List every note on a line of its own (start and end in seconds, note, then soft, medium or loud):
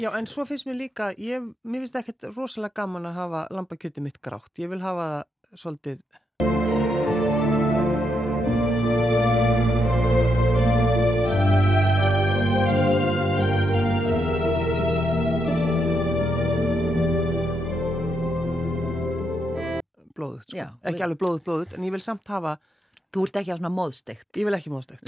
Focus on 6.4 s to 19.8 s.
6.40 7.03 D2 medium
6.40 8.42 D2 medium
6.40 8.42 D3 medium
6.40 8.49 D3 medium
6.40 6.66 F3 soft
6.40 7.07 F3 soft
6.40 6.73 A3 medium
6.40 6.51 E4 soft
6.40 7.42 E4 medium
6.40 6.55 F4 soft
6.40 6.84 F4 medium
6.40 6.71 A4 medium
6.40 6.70 C5 medium
6.40 7.76 E5 medium
6.40 6.69 C6 medium
6.55 6.82 F4 medium
6.71 7.00 A3 soft
6.71 7.06 A#4 medium
6.71 7.07 C5 medium
6.71 7.07 A#5 medium
6.85 7.53 F4 soft
6.90 7.17 F4 medium
7.06 7.34 A2 soft
7.06 9.86 F3 soft
7.06 7.77 A4 medium
7.06 7.42 D5 medium
7.06 7.76 A5 medium
7.24 7.52 F4 soft
7.32 8.70 A3 soft
7.42 7.70 E4 soft
7.42 7.77 E5 medium
7.54 8.23 F4 medium
7.59 7.87 F4 medium
7.76 8.04 F3 soft
7.76 8.47 C5 medium
7.76 8.49 E5 medium
7.94 8.22 F4 medium
8.01 9.39 A4 medium
8.12 8.40 A3 soft
8.24 8.93 F4 medium
8.29 8.46 F4 soft
8.46 11.24 A#1 medium
8.46 11.24 A#2 medium
8.46 9.82 A#2 medium
8.46 11.32 A#2 medium
8.46 8.81 A#3 medium
8.46 9.81 D5 medium
8.46 9.82 D6 loud
8.64 8.92 A4 medium
8.71 10.08 A3 medium
8.82 9.09 F4 medium
8.82 9.16 A4 medium
8.94 9.62 F4 medium
9.00 9.27 A4 medium
9.16 9.44 A3 medium
9.16 9.86 A#3 medium
9.16 10.56 F5 medium
9.34 9.61 A4 medium
9.40 10.79 A4 medium
9.52 9.79 F4 soft
9.63 10.32 F4 medium
9.69 9.96 A4 medium
9.85 10.14 F3 soft
9.85 13.77 F3 soft
9.85 10.54 C5 medium
9.85 10.56 C5 medium
9.85 10.55 C6 loud
10.03 10.31 A4 soft
10.10 11.31 A3 soft
10.22 10.49 F4 medium
10.34 11.05 F4 soft
10.39 10.67 A4 medium
10.54 10.85 A3 soft
10.54 10.92 A#3 medium
10.54 11.27 D5 medium
10.54 14.12 F5 medium
10.54 11.28 D6 medium
10.76 11.04 A4 medium
10.81 11.31 A4 medium
10.94 11.22 F4 medium
10.94 11.29 D5 medium
11.06 11.75 F4 medium
11.13 11.30 A4 soft
11.27 14.05 G1 medium
11.27 14.05 G2 medium
11.27 14.12 G2 medium
11.27 12.65 G2 medium
11.27 11.97 E5 medium
11.27 12.65 G5 medium
11.31 12.70 G6 loud
11.49 11.76 G4 medium
11.53 12.92 G3 medium
11.66 11.93 F4 medium
11.76 12.45 F4 medium
11.83 12.10 G4 medium
11.99 12.27 G3 soft
11.99 13.39 A#4 medium
11.99 12.33 D5 medium
12.18 12.45 G4 medium
12.33 12.62 A#3 soft
12.33 13.39 C5 medium
12.47 13.16 F4 soft
12.52 12.79 G4 medium
12.67 12.97 D3 soft
12.67 14.12 D3 soft
12.67 13.38 F5 medium
12.67 13.39 F6 loud
12.85 13.14 G4 soft
12.93 14.31 G3 soft
13.03 13.31 F4 soft
13.17 13.85 F4 soft
13.17 13.48 G4 soft
13.37 13.66 G3 soft
13.37 15.49 A#4 medium
13.37 14.78 A#4 soft
13.37 13.74 G5 medium
13.37 13.74 G6 medium
13.56 13.84 G4 soft
13.63 15.01 G4 medium
13.74 14.02 A#3 soft
13.74 14.09 F5 medium
13.74 14.08 F6 medium
13.86 14.12 F4 medium
13.91 14.08 G4 soft
14.08 19.69 E1 medium
14.08 15.45 E2 medium
14.08 19.69 E2 medium
14.08 16.94 E2 medium
14.08 15.46 E5 medium
14.08 15.49 E6 medium
14.26 14.54 G4 soft
14.32 15.71 G3 soft
14.43 14.71 E4 soft
14.55 15.24 E4 soft
14.55 14.88 G4 soft
14.78 15.06 G3 soft
14.78 16.20 A#4 soft
14.95 15.24 G4 soft
15.02 16.44 G4 soft
15.12 15.41 A#3 soft
15.25 15.95 E4 soft
15.30 15.59 G4 soft
15.48 15.77 E3 soft
15.48 16.98 E3 soft
15.48 15.84 A4 medium
15.48 16.93 D5 medium
15.48 16.93 D6 medium
15.66 15.95 G4 soft
15.72 17.19 G3 soft
15.83 16.13 E4 soft
15.83 16.20 G4 soft
15.97 16.69 E4 soft
16.01 16.31 G4 soft
16.20 16.50 G3 soft
16.20 16.57 A#4 soft
16.20 16.98 A#4 soft
16.38 16.68 G4 soft
16.45 17.95 G4 soft
16.56 16.87 A#3 soft
16.56 16.94 A4 soft
16.70 17.44 E4 soft
16.76 16.95 G4 soft
16.93 18.41 E2 soft
16.93 18.45 E2 soft
16.93 17.62 G4 soft
16.93 17.69 D5 medium
16.93 17.69 D6 medium
17.13 17.44 G4 soft
17.20 18.71 G3 soft
17.31 17.62 E4 soft
17.46 18.20 E4 soft
17.51 17.81 G4 soft
17.68 18.00 G3 soft
17.68 18.04 A4 medium
17.68 19.57 C5 soft
17.68 19.20 C5 soft
17.68 19.57 C6 soft
17.89 18.19 G4 soft
17.96 19.44 G4 soft
18.07 18.37 C4 soft
18.07 18.45 G4 soft
18.21 18.95 E4 soft
18.25 18.56 G4 soft
18.43 19.80 E2 soft
18.43 18.81 F4 soft
18.64 18.94 E4 soft
18.72 19.80 G3 soft
18.81 19.12 C4 soft
18.81 19.19 E4 soft
18.96 19.69 E4 soft
19.02 19.31 G4 soft
19.19 19.49 G3 soft
19.19 19.56 A4 medium
19.19 19.80 C5 soft
19.38 19.68 G4 soft
19.45 19.80 G4 soft
19.56 19.80 C4 soft
19.56 19.80 E4 medium
19.56 19.80 G4 soft
19.70 19.80 E4 soft
19.70 19.80 G4 soft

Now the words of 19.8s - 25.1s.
blóðut, sko. Já, Ekki alveg blóðut, blóðut, en ég vil samt hafa, Þú ert ekki á svona móðstegt. ég vil ekki móðstegt.